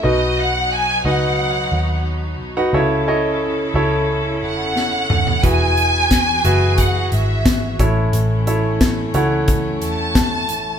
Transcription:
<<
  \new Staff \with { instrumentName = "Violin section" } { \time 4/4 \key a \lydian \tempo 4 = 89 dis''8 fis''8 gis''8 fis''4. r4 | r2 r8 fis''4. | gis''2 fis''8 e''4 r8 | r2 r8 a''4. | }
  \new Staff \with { instrumentName = "Grand piano" } { \time 4/4 \key a \lydian <dis' fis' b' dis''>4 r8 <dis' fis' b' dis''>4. r8. <dis' fis' b' fis''>16 | <e' a' cis'' e''>16 r16 <e' a' cis'' dis''>8. r16 <e' a' cis'' e''>4. r4 | <fis' gis' b' e''>4 r8 <fis' gis' b' e''>4. r8 <e' a' cis'' e''>8~ | <e' a' cis'' e''>16 r16 <e' a' cis'' e''>8. r16 <e' a' cis'' fis''>4. r4 | }
  \new Staff \with { instrumentName = "Grand piano" } { \clef bass \time 4/4 \key a \lydian b,4. r2 r8 | cis4. r2 r8 | e4. r2 a,8~ | a,4 r2. | }
  \new Staff \with { instrumentName = "String section" } { \time 4/4 \key a \lydian << { <fis b dis'>1 | <cis' e' a'>1 | <b fis' gis'>2.~ <b fis' gis'>8 <a cis'>8~ | <a cis'>1 | } \\ { r1 | cis1 | e1~ | e1 | } >> }
  \new Staff \with { instrumentName = "Picked electric bass" } { \clef bass \time 4/4 \key a \lydian b,,4. cis,4 dis,4 b,,8 | cis,4. cis,4 e,,4 dis,8 | e,,4. fis,,4 gis,,4 a,,8 | a,,4. cis,4 e,4 a,,8 | }
  \new DrumStaff \with { instrumentName = "Drums" } \drummode { \time 4/4 r4 r4 r4 r4 | r4 r4 r4 sn8 toml16 tomfh16 | <hh bd>8 hh8 <hh bd sn>8 hh8 <hh bd>8 hh8 <hh bd sn>8 <hh bd>8 | hh8 hh8 <hh bd sn>8 hh8 <hh bd>8 hh8 <hh bd sn>8 hh8 | }
>>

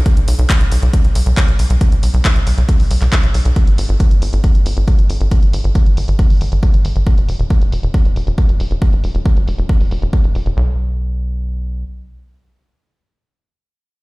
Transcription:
<<
  \new Staff \with { instrumentName = "Analog synth bass" } { \clef bass \time 4/4 \key e \dorian \tempo 4 = 137 r16 b,,16 b,,16 b,,16 r16 b,,16 b,,16 b,,16 r16 b,,16 b,,16 b,,16 r16 b,,16 b,,16 b,,16 | r16 b,,16 b,,16 b,,16 r16 b,,16 b,,16 b,,16 r16 b,,16 b,,16 b,,16 r16 b,,16 b,,16 b,,16 | r16 g,,16 g,,16 g,,16 r16 g,,16 g,,16 g,,16 r16 g,,16 g,,16 g,,16 r16 g,,16 g,,16 g,,16 | r16 g,,16 g,,16 g,,16 r16 g,,16 g,,16 g,,16 r16 g,,16 g,,16 g,,16 r16 g,,16 g,,16 g,,16 |
r16 e,,16 e,,16 e,,16 r16 e,,16 e,,16 e,,16 r16 e,,16 e,,16 e,,16 r16 e,,16 e,,16 e,,16 | r16 e,,16 e,,16 e,,16 r16 e,,16 e,,16 e,,16 r16 e,,16 e,,16 e,,16 r16 e,,16 e,,16 e,,16 | b,,2. r4 | r1 | }
  \new DrumStaff \with { instrumentName = "Drums" } \drummode { \time 4/4 <hh bd>16 hh16 hho16 hh16 <hc hh bd>16 hh16 hho16 hh16 <hh bd>16 hh16 hho16 hh16 <hc hh bd>16 hh16 hho16 hh16 | <hh bd>16 hh16 hho16 hh16 <hc hh bd>16 hh16 hho16 hh16 <hh bd>16 hho16 hho16 <hc hh>16 <hc hh bd>16 hh16 hho16 hh16 | <hh bd>16 hh16 hho16 hh16 <hh bd>16 hh16 hho16 hh16 <hh bd>16 hh16 hho16 hh16 <hh bd>16 hh16 hho16 hh16 | <hh bd>16 hh16 hho16 hh16 <hh bd>16 hh16 hho16 hh16 <hh bd>16 hho16 hho16 hh16 <hh bd>16 hh16 hho16 hh16 |
<hh bd>16 hh16 hho16 hh16 <hh bd>16 hh16 hho16 hh16 <hh bd>16 hh16 hho16 hh16 <hh bd>16 hh16 hho16 hh16 | <hh bd>16 hh16 hho16 hh16 <hh bd>16 hh16 hho16 hh16 <hh bd>16 hho16 hho16 hh16 <hh bd>16 hh16 hho16 hh16 | r4 r4 r4 r4 | r4 r4 r4 r4 | }
>>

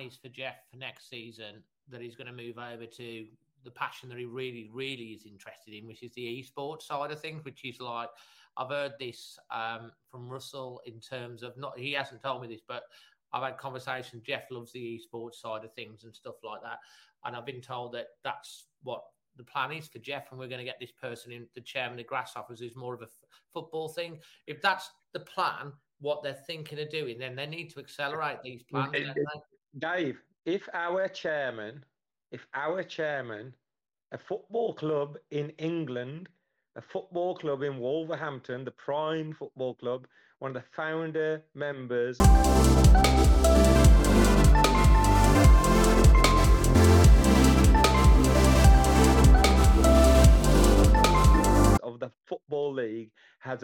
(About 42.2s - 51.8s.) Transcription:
<<
  \new Staff \with { instrumentName = "Synth pluck" } { \time 4/4 \key c \major \tempo 4 = 150 g''16 g''16 r4 r16 g''16 r4 e''8. r16 | r4. r16 a''16 r16 c'''16 r16 a''16 r4 | c'''16 r4. c'''16 c'''16 r4. r16 | r4. r16 a''16 r16 c'''16 r4. |
g''16 g''16 r4 r16 g''16 r4 e''8. r16 | r4. r16 a''16 r16 c'''16 r16 a''16 r4 | }
  \new Staff \with { instrumentName = "Supersaw synth" } { \time 4/4 \key c \major <a d' e' g' c''>8 <a d' e' g' c''>16 <a d' e' g' a'>8 <a d' e' g' e''>4~ <a d' e' g' e''>16 <a d' e' g' e''>8. <a d' e' g' d''>8 <a d' e' g' c''>16 | <a d' f' g' c''>8 <a d' f' g' c''>16 <a d' f' g' b'>8 <a d' f' g' e''>4~ <a d' f' g' e''>16 <a d' f' g' e''>8. <a d' f' g' d''>8 <a d' f' g' c''>16 | <a e' f' g' c''>8 <a e' f' g' c''>16 <a e' f' g' a'>8 <a e' f' g' e''>4~ <a e' f' g' e''>16 <a e' f' g' c''>8 r16 <a e' f' g' a'>8. | <a d' e' g' c''>8 <a d' e' g' c''>16 <a d' e' g' a'>8 <a d' e' g' e''>4~ <a d' e' g' e''>16 <a d' e' g' e''>8. <a d' e' g' d''>8 <a d' e' g' c''>16 |
<a d' e' g' c''>8 <a d' e' g' c''>16 <a d' e' g' a'>8 <a d' e' g' e''>4~ <a d' e' g' e''>16 <a d' e' g' e''>8. <a d' e' g' d''>8 <a d' e' g' c''>16 | <a d' f' g' c''>8 <a d' f' g' c''>16 <a d' f' g' b'>8 <a d' f' g' e''>4~ <a d' f' g' e''>16 <a d' f' g' e''>8. <a d' f' g' d''>8 <a d' f' g' c''>16 | }
  \new Staff \with { instrumentName = "Felt piano" } { \time 4/4 \key c \major r1 | r1 | r1 | r8. <c c' d' e' a'>4.~ <c c' d' e' a'>16 r16 <c c' d' e' a'>4~ <c c' d' e' a'>16~ |
<c c' d' e' a'>8. <c c' d' e' a'>4.~ <c c' d' e' a'>16 r16 <c c' d' e' a'>4~ <c c' d' e' a'>16 | r8. <g d' f' a' c''>4.~ <g d' f' a' c''>16 r16 <g d' f' a' c''>4~ <g d' f' a' c''>16 | }
  \new Staff \with { instrumentName = "Detuned saw bass" } { \clef bass \time 4/4 \key c \major c,8 c,16 c,8 c,4~ c,16 c,8. c,8 c,16 | g,,8 g,,16 g,,8 g,,4~ g,,16 g,,8. g,,8 g,16 | f,,8 f,,16 f,,8 f,,4~ f,,16 f,,8. f,8. | c,8 c,16 c,8 c,4~ c,16 c,8. c,8 c,16 |
c,8 c,16 c,8 c,4~ c,16 c,8. c,8 c,16 | g,,8 g,,16 g,,8 g,,4~ g,,16 g,,8. g,,8 g,16 | }
  \new DrumStaff \with { instrumentName = "Drums" } \drummode { \time 4/4 <hh bd>8 hh8 hh8 <hh bd>8 <hh sn>8 <hh bd>8 hh8 hh8 | <hh bd>8 hh8 hh8 <hh bd>8 <hh sn>8 <hh bd>8 hh8 hh8 | <hh bd>8 hh8 hh8 <hh bd>8 <hh sn>8 <hh bd>8 hh8 hh8 | <hh bd>8 hh8 hh8 <hh bd>8 <hh sn>8 <hh bd>8 hh8 hh8 |
<hh bd>8 hh8 hh8 <hh bd>8 <hh sn>8 <hh bd>8 hh8 hh8 | <hh bd>8 hh8 hh8 <hh bd>8 <hh sn>8 <hh bd>8 hh8 hh8 | }
>>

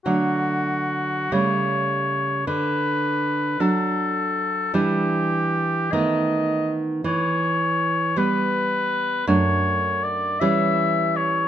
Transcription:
<<
  \new Staff \with { instrumentName = "Oboe" } { \time 6/8 \key d \major \tempo 4. = 53 fis'4. cis''4. | b'4. a'4. | g'4. dis''4 r8 | cis''4. b'4. |
cis''4 d''8 e''4 cis''8 | }
  \new Staff \with { instrumentName = "Nylon-string guitar" } { \clef bass \time 6/8 \key d \major <d fis a>4. <cis g a>4. | d4. <fis d'>4. | <e g d'>4. <dis a b>4. | e4. <g b>4. |
<fis, a d'>4. <e g cis'>4. | }
>>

